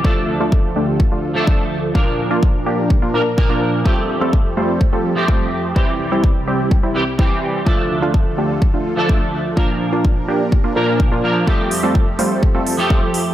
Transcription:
<<
  \new Staff \with { instrumentName = "Supersaw synth" } { \time 4/4 \key f \major \tempo 4 = 126 <a d' f'>8. <a d' f'>8 r16 <a d' g'>8. <a d' f'>8 r16 <a d' f'>8 r8 | <bes d' f'>8. <bes d' f'>8 r16 <bes d' g'>8. <bes d' f'>16 <bes d' bes'>8. <bes d' f'>8. | <g a c' f' a'>8. <g a c' f' a'>8 r16 <g a c' f' c''>8. <g a c' f' a'>8 r16 <g a c' f' a'>8 r8 | <g c' e'>8. <g c' e'>8 r16 <g c' g'>8. <g c' e'>8 r16 <g c' e'>8 r8 |
<a d' f'>8. <a d' f'>8 r16 <a d' g'>8. <a d' f'>8 r16 <a d' f'>8 r8 | <bes d' f'>8. <bes d' f'>8 r16 <bes d' g'>8. <bes d' f'>16 <bes d' bes'>8. <bes d' f'>8. | <g a c' f' a'>8. <g a c' f' a'>8 r16 <g a c' f' c''>8. <g a c' f' a'>8 r16 <g a c' f' a'>8 r8 | }
  \new Staff \with { instrumentName = "Clean electric guitar" } { \time 4/4 \key f \major <f a d' a'>2~ <f a d' a'>8. <f a d' a'>4~ <f a d' a'>16 | <bes, f bes d' bes'>2~ <bes, f bes d' bes'>8 <bes, f bes d' bes'>16 r16 <bes, f bes d' bes'>4 | <f a c' g'>2~ <f a c' g'>8. <f a c' g'>4~ <f a c' g'>16 | <e g c' g'>2~ <e g c' g'>8 <e g c' g'>16 r16 <e g c' g'>4 |
<f a d' a'>2~ <f a d' a'>8. <f a d' a'>4~ <f a d' a'>16 | <bes, f bes d' bes'>2~ <bes, f bes d' bes'>8 <bes, f bes d' bes'>4 <f bes d' bes'>8 | <f a c' g'>2~ <f a c' g'>8. <f a c' g'>4~ <f a c' g'>16 | }
  \new Staff \with { instrumentName = "Supersaw synth" } { \time 4/4 \key f \major << { <d, f' a'>1 | <bes, d' bes'>1 | <f, g' a'>1 | <c, e'>1 |
<d, f' a'>1 | <bes, d' bes'>1 | <f, g' a'>1 | } \\ { d1 | f1 | f1 | c1 |
d1 | f1~ | f1 | } >> }
  \new DrumStaff \with { instrumentName = "Drums" } \drummode { \time 4/4 bd4 bd4 bd4 bd4 | bd4 bd4 bd4 bd4 | bd4 bd4 bd4 bd4 | bd4 bd4 bd4 bd4 |
bd4 bd4 bd4 bd4 | bd4 bd4 bd4 bd4 | bd8 hho8 bd8 hho8 bd8 hho8 bd8 hho8 | }
>>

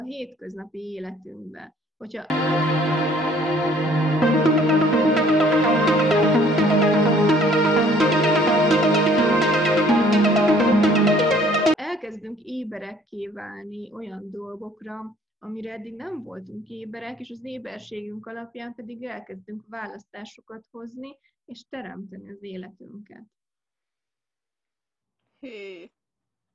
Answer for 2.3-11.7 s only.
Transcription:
<<
  \new Staff \with { instrumentName = "Analog synth lead" } { \time 4/4 \key aes \mixolydian \tempo 4 = 127 << { r1 | c''8 r4 c''8 r8 c''4. | aes'8 r4 aes'8 r8 bes'4. | c''8 r4 c''8 r8 c''4. |
aes'8 r4 c''8 r8 ees''4. | } \\ { r1 | r16 ees'16 ees'16 r16 ees'16 ees'16 r16 ees'16 ees'16 ees'16 r4. | r16 aes16 aes16 r16 aes16 aes16 r16 aes16 aes16 aes16 r4. | r16 ees'16 ees'16 r16 ees'16 ees'16 r16 ees'16 ees'16 ees'16 r4. |
r16 aes16 aes16 r16 aes16 aes16 r16 aes16 aes16 aes16 r4. | } >> }
  \new Staff \with { instrumentName = "String section" } { \time 4/4 \key aes \mixolydian << { <ees f'>1 | <aes bes'>1~ | <aes bes'>1~ | <aes bes'>1~ |
<aes bes'>1 | } \\ { c'1 | ees'1~ | ees'1 | f'1~ |
f'1 | } >> }
  \new Staff \with { instrumentName = "Synth arpeggio sound" } { \time 4/4 \key aes \mixolydian r1 | bes16 r16 ees'16 ees''16 ees''16 ees'16 bes16 r16 ees'16 ees''16 ees''16 ees'16 bes16 r16 ees'16 ees''16 | ees''16 ees'16 bes16 r16 ees'16 ees''16 ees''16 ees'16 bes16 r16 ees'16 ees''16 ees''16 ees'16 bes16 r16 | ees'16 ees''16 ees''16 ees'16 bes16 r16 ees'16 ees''16 ees''16 ees'16 bes16 r16 ees'16 ees''16 ees''16 ees'16 |
bes16 r16 ees'16 ees''16 ees''16 ees'16 bes16 r16 ees'16 ees''16 ees''16 bes'16 c''16 r16 ees''16 ees'16 | }
>>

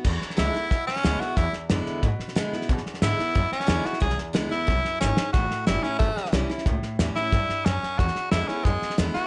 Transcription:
<<
  \new Staff \with { instrumentName = "Tenor saxophone" } { \time 4/4 \key e \mixolydian \tempo 4 = 181 r4 e'4. cis'4 fis'8 | e'8 r2. r8 | r4 e'4. cis'4 fis'8 | gis'8 r4 e'4. cis'4 |
fis'4 e'8 cis'8 a4 r4 | r4. e'4. cis'4 | fis'4 e'8 cis'8 gis4 r8 fis'8 | }
  \new Staff \with { instrumentName = "Steel-string acoustic guitar" } { \time 4/4 \key e \mixolydian << { r4 <d gis b e'>8 <b e'>8 r4 <d gis b e'>8 <b e'>8 | r4 <d gis b e'>4 r4 <d gis b e'>8 <b e'>8 | r4 <d gis b e'>8 <b e'>8 r4 <d gis b e'>8 <b e'>8 | r4 <d gis b e'>8 <b e'>8 r2 |
r4 <e g cis' e'>8 <cis' e'>8 r4 <e g cis' e'>8 <cis' e'>8 | r4 <e g cis' e'>8 <cis' e'>8 r2 | r4 <d gis b e'>8 <b e'>8 r4 <d gis b e'>8 <b e'>8 | } \\ { e,2 b,2 | e,2 b,2 | e,2 b,2 | e,2 fis,4 gis,4 |
a,2 e,2 | a,2 g,4 fis,4 | e,2 b,2 | } >> }
  \new Staff \with { instrumentName = "Upright bass" } { \clef bass \time 4/4 \key e \mixolydian e,8 r8 cis,8 r8 b,,8 r8 d,8 r8 | e,8 r8 fis,8 r8 gis,8 r8 a,8 r8 | b,8 r8 gis,8 r8 fis,8 r8 e,8 r8 | b,,8 r8 cis,8 r8 b,,8 r8 gis,,8 r8 |
a,,8 r8 fis,,8 r8 g,,8 r8 b,,8 r8 | cis,8 r8 e,8 r8 g,8 r8 fis,8 r8 | e,8 r8 f,8 r8 fis,8 r8 e,8 r8 | }
  \new DrumStaff \with { instrumentName = "Drums" } \drummode { \time 4/4 <cymc bd sn>8 sn16 sn16 <hhp sn>8 sn8 <bd sn>8 sn16 sn16 <hhp sn>8 sn8 | <bd sn>8 sn8 <hhp sn>8 sn8 <bd sn>8 sn16 sn16 <hhp sn>8 sn16 sn16 | <bd sn>16 sn16 sn16 sn16 <hhp sn>8 sn8 <bd sn>8 sn16 sn16 <hhp sn>8 sn16 sn16 | <bd sn>16 sn16 sn8 <hhp sn>8 sn8 <bd sn>8 sn8 <hhp sn>8 sn8 |
<bd sn>8 sn8 <hhp sn>8 sn8 <bd sn>8 sn16 sn16 <hhp sn>8 sn16 sn16 | <bd sn>8 sn8 <hhp sn>8 sn8 <bd sn>8 sn8 <hhp sn>8 sn8 | <bd sn>16 sn16 sn8 <hhp sn>8 sn8 <bd sn>8 sn16 sn16 <hhp sn>8 sn8 | }
>>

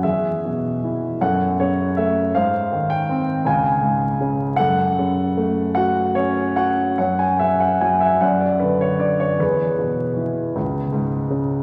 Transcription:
<<
  \new Staff \with { instrumentName = "Grand piano" } { \time 6/8 \key fis \minor \tempo 4. = 52 << { e''4. fis''8 cis''8 e''8 | eis''8. g''8. gis''4 r8 | fis''4. fis''8 cis''8 fis''8 | fis''16 gis''16 e''16 fis''16 gis''16 e''16 fis''16 d''16 b'16 cis''16 d''16 cis''16 |
b'2~ b'8 r8 | } \\ { gis'4. a'4. | bis'4. eis''4. | a'2~ a'8 r8 | cis''4. d''4. |
gis'2~ gis'8 r8 | } >> }
  \new Staff \with { instrumentName = "Grand piano" } { \clef bass \time 6/8 \key fis \minor e,8 b,8 e8 fis,8 cis8 a8 | gis,8 dis8 bis8 cis,8 gis,8 cis8 | fis,8 cis8 a8 fis'8 cis'8 fis'8 | fis,8 cis8 fis8 fis,8 d8 d'8 |
e,8 b,8 e8 cis,8 gis,8 cis8 | }
>>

